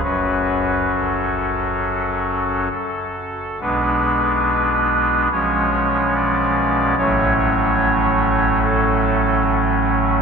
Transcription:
X:1
M:4/4
L:1/8
Q:1/4=72
K:F#m
V:1 name="Pipe organ"
B2 A4 A2 | B4 c2 d2 | c c3 A2 z2 |]
V:2 name="Pipe organ" clef=bass
[F,,,F,,F,CF]6 z2 | [B,,,B,,G,B,D]4 [B,,,B,,^E,G,C]4 | [A,,,A,,F,A,C]8 |]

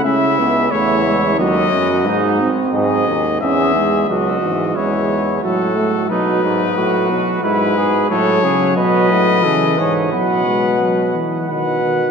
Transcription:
X:1
M:3/4
L:1/8
Q:1/4=89
K:C#phr
V:1 name="Trumpet"
e2 c2 ^d2- | ^d z d2 e2 | ^d2 c2 A2 | B4 B2 |
[K:Alyd] c2 d4 | f3 z f2 |]
V:2 name="Trumpet"
E2 E2 F2 | ^D z G2 G2 | F2 E2 F2 | ^D D F2 E G |
[K:Alyd] A G B2 A c | B3 z B2 |]
V:3 name="Trombone" clef=bass
C B, A, G, F,2 | G, ^B,2 z C G, | F, E, G,2 F, A, | F,2 F,2 G,2 |
[K:Alyd] F,4 E,2 | F, G, F, E, D, D, |]
V:4 name="Euphonium" clef=bass
C, C,, E,,2 ^D,, F,, | G,, z G,, ^D,, E,,2 | C,, G,, E,,2 A,,2 | B,, G,, A,, B,, G,,2 |
[K:Alyd] A,, C, B,, A,, C, G,, | B,,3 z B,,2 |]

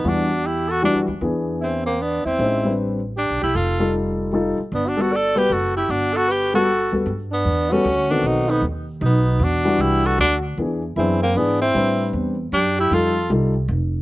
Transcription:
X:1
M:3/4
L:1/16
Q:"Swing" 1/4=154
K:G
V:1 name="Alto saxophone"
F4 G2 A2 F2 z2 | z4 E2 C2 D2 E2- | E4 z4 G2 G2 | A4 z8 |
(3D2 F2 A2 d2 B2 A2 G2 | F2 A2 B2 A4- A z | z2 D4 F4 F2 | F2 ^D2 z4 D4 |
F4 G2 A2 F2 z2 | z4 E2 C2 D2 E2- | E4 z4 G2 G2 | A4 z8 |]
V:2 name="Grand piano"
[E,G,DF]2 z6 [E,G,DF]2 z2 | [E,B,D^G]6 z6 | [_A,^C_E=c]2 [G,=CDB]4 z6 | z2 [G,_E=FA]6 [G,EFA]2 z2 |
z2 [G,B,FA]2 z2 [G,B,FB]2 z4 | z6 [G,B,FA]2 z2 [G,B,FA]2 | z6 [G,B,FA]2 z2 [_E,B,CA]2- | [_E,B,CA]4 z8 |
z2 [E,G,DF]6 z4 | [E,B,D^G]2 z2 [E,B,DG]2 z2 [E,B,DG]2 z2 | [G,CDB]6 z6 | [G,_E=FA]2 z2 [G,EFA]2 z6 |]
V:3 name="Tenor saxophone"
D4 E2 F2 D2 z2 | z4 C2 _B,2 =B,2 C2- | C4 z4 D2 E2 | =F4 z8 |
(3B,2 D2 F2 A2 G2 F2 E2 | D2 F2 G2 F4- F z | z2 B,4 ^C4 D2 | ^D2 B,2 z4 B,4 |
D4 E2 F2 D2 z2 | z4 C2 _B,2 =B,2 C2- | C4 z4 D2 E2 | =F4 z8 |]
V:4 name="Upright bass" clef=bass
E,,8- (3E,,2 F,,2 _E,,2 | E,,8- E,,2 E,,2 | A,,,8- (3A,,,2 B,,,2 C,,2 | =F,,,8- F,,,2 z2 |
G,,,8 F,,,4 | G,,,8- G,,,2 D,,2 | G,,4 E,,4 D,,4 | B,,,4 ^D,,4 B,,,4 |
E,,4 C,,4 D,,4 | E,,4 F,,4 ^G,,4 | A,,4 E,,4 F,,4 | =F,,4 C,,4 =F,,,4 |]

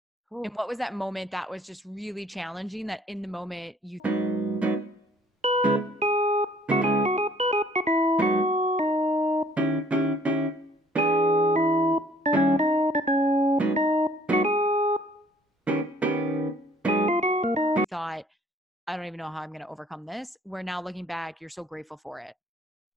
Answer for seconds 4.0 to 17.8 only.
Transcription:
X:1
M:4/4
L:1/8
Q:"Swing" 1/4=174
K:D#m
V:1 name="Tonewheel organ"
z8 | B2 z G3 z F | G F G B G F =E2 | F3 D4 z |
z8 | G3 =E3 z =D | C D2 =D C3 z | D2 z F G3 z |
z8 | z2 G E F A, D F |]
V:2 name="Hollow-body jazz guitar"
[G,,F,B,D]3 [G,,F,B,D] z4 | z [C,G,B,=E] z4 z [C,G,B,E] | [C,G,B,=E] z6 z | [G,,F,B,D] z6 z |
[D,C=E=G] z [D,CEG] z [D,CEG] z3 | [=E,B,=DG]4- [E,B,DG] z3 | [D,=G,C=E] z6 [^G,,F,B,D] | z3 [G,,F,B,D] z4 |
z3 [D,B,C=G] z [D,B,CG]3 | z2 [G,,F,B,D] z4 [G,,F,B,D] |]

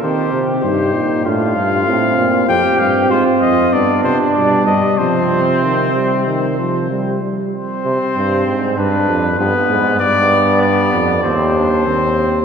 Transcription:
X:1
M:4/4
L:1/8
Q:1/4=96
K:Fdor
V:1 name="Trumpet"
c z c2 f4 | [K:Cm] g f c e d c d e | c6- c z | c4 =B2 B2 |
d2 d2 c4 |]
V:2 name="Flugelhorn"
G2 G2 F4 | [K:Cm] G2 F2 D4 | C6- C z | C4 D2 =B,2 |
=B,4 C D C2 |]
V:3 name="Euphonium" clef=bass
C2 E2 D2 C2 | [K:Cm] C4 =B,2 G,2 | F,2 E, G, E, F, G, G, | z8 |
z8 |]
V:4 name="Bass trombone" clef=bass
E, C, G,, B,, =A,, G,, A,, B,, | [K:Cm] F,, G,, A,, F,, G,, C, =B,, G,, | C,6- C, z | z C, G,, A,, G,, F,, G,, A,, |
G,,3 F,, E,,2 E,,2 |]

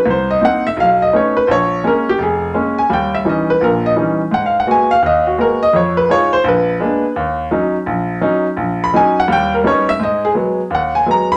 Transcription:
X:1
M:4/4
L:1/8
Q:"Swing" 1/4=169
K:Bbphr
V:1 name="Grand piano"
=c e g _f =f ^d ^c =B | [=cd]2 B =G A2 z a | =g _f e c B e z2 | (3g f g a f e G B e |
d c d =c _c4 | z8 | z c' a g =g B d _f | [K:G#m] d G z2 f g a b |]
V:2 name="Grand piano" clef=bass
=C,,2 [B,=CE] z =B,,,2 [=A,=B,^C^D] z | B,,,2 [A,B,D] z F,,,2 [A,B,D] z | [E,,=G,]2 [_F,G,DE] z [B,,,B,,]2 [F,G,DE] z | A,,2 [A,B,CG] z E,,2 [A,B,CG] z |
F,,2 [A,EF] z B,,,2 [A,B,C=D] z | E,,2 [G,DE] z B,,,2 [G,DE] z | B,,,2 [G,DE] z [E,,=G,]2 [G,CDE] z | [K:G#m] G,,2 [F,G,B,] z D,,2 [F,G,B,] z |]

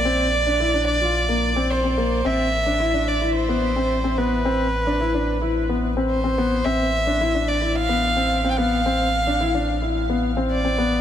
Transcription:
X:1
M:4/4
L:1/16
Q:1/4=109
K:Am
V:1 name="Violin"
d12 c4 | e6 d2 c6 B2- | B8- B2 z2 c4 | e6 d2 f4- f3/2 g/2 f2- |
f8- f2 z2 d4 |]
V:2 name="Grand piano"
C2 z D E D2 F2 _B,2 C2 C B,2 | C2 z D E D2 E2 B,2 C2 C B,2 | C2 z D E D2 E2 B,2 C2 C B,2 | C2 z D E D2 E2 B,2 C2 C B,2 |
C2 z D E D2 E2 B,2 C2 C B,2 |]
V:3 name="Sub bass" clef=bass
_B,,,16 | A,,,16- | A,,,16 | A,,,16- |
A,,,16 |]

